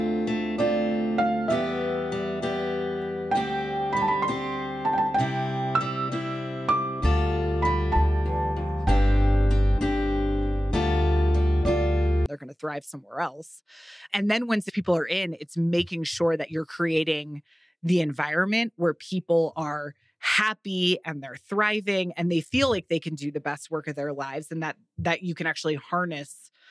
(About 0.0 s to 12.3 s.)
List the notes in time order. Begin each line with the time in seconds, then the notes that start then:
Already playing: D2 D3 A3 C4 F4
0.27 A3
0.58 A3 C4 F4 D5
1.18 F5
1.48 E2 G3 B3 G4 E5
2.12 G3
2.42 G3 B3 G4
3.31 D2 G3 G5
3.36 C4 G4
3.93 G3 B5
4.02 A5
4.08 B5
4.22 C6
4.28 G3 C4 G4
4.85 A5
4.93 G5
4.98 A5
5.14 C3 G5
5.19 G3 C4 E4
5.75 E6
5.81 G3
6.12 G3 C4 E4
6.69 D6
7.02 D2 G3 F4 A4
7.62 G3 B5
7.92 D2 A5
8.26 E2
8.56 F2
8.87 G1 G2 C4 D4 G4 G5
9.51 C4
9.81 G1 C4 D4 G4
10.73 D2 G3 F4 A4
11.34 G3
11.65 D2 G3 F4 A4 D5